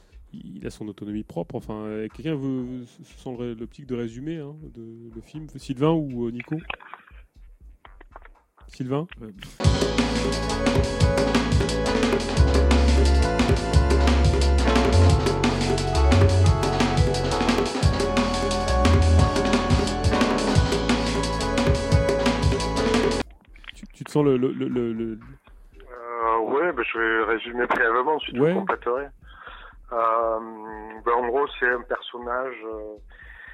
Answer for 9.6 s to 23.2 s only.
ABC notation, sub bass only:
X:1
M:4/4
L:1/16
Q:1/4=176
K:A
V:1 name="Sub bass" clef=bass
A,,,8- A,,,2 E,,,2 E,,,4 | A,,,8- A,,,2 E,,,6 | C,,8- C,,2 A,,,2 A,,,4 | C,,8- C,,2 B,,,3 B,,, ^E,,2 |
F,,,8- F,,,2 C,,2 F,,4 | F,,,8- F,,,2 E,,,4 z2 | E,,,8- E,,,2 B,,,2 E,,4 | E,,,8- E,,,2 D,,,6 |
A,,,8- A,,,2 E,,,2 E,,,4 | A,,,8- A,,,2 E,,,6 |]